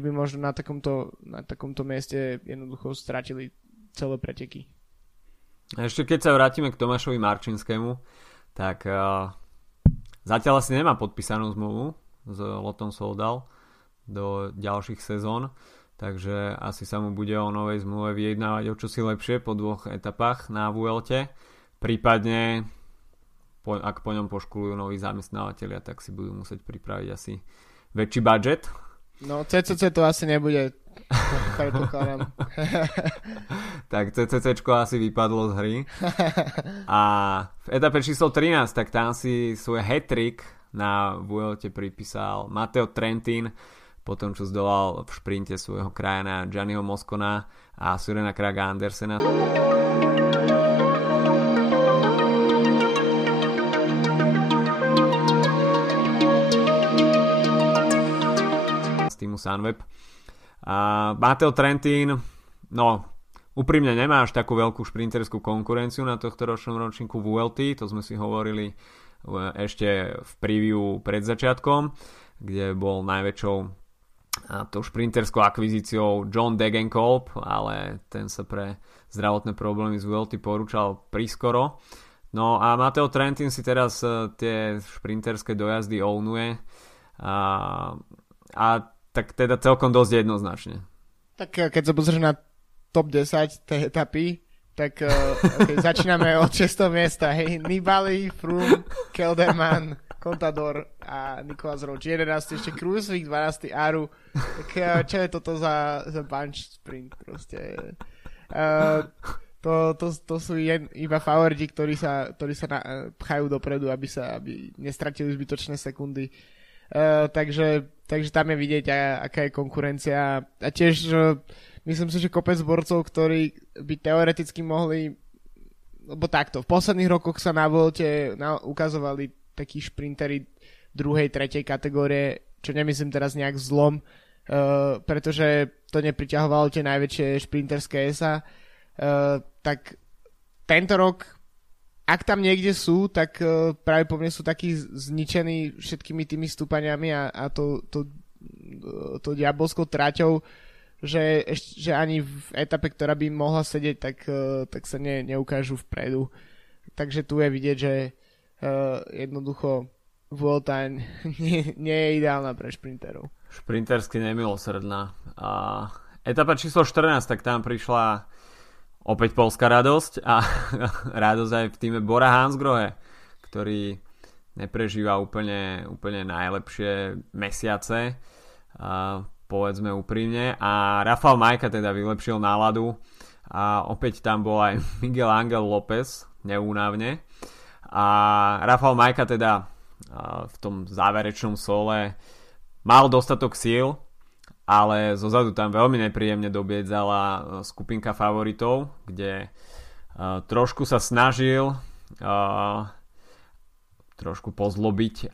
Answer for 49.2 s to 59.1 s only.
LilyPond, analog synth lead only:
\new Staff \with { instrumentName = "Analog synth lead" } { \time 4/4 \key ees \mixolydian \tempo 4 = 97 des''2 ees''8 des''4 r8 | c''8 bes'2. r8 | r4 c''8 bes'8 des''2 | ees''8 ees''2. r8 | }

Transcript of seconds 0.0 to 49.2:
by možno na takomto, na takomto mieste jednoducho stratili celé preteky. Ešte keď sa vrátime k Tomášovi Marčinskému, tak uh, zatiaľ asi nemá podpísanú zmluvu s Lotom Soldal do ďalších sezón, takže asi sa mu bude o novej zmluve vyjednávať o čosi lepšie po dvoch etapách na Vuelte. Prípadne, po, ak po ňom poškulujú noví zamestnávateľia, tak si budú musieť pripraviť asi väčší budget. No, CCC to asi nebude tak CCC asi vypadlo z hry. A v etape číslo 13, tak tam si svoj hat-trick na Vuelte pripísal Mateo Trentin, potom čo zdolal v šprinte svojho krajana Gianniho Moscona a Surena Kraga Andersena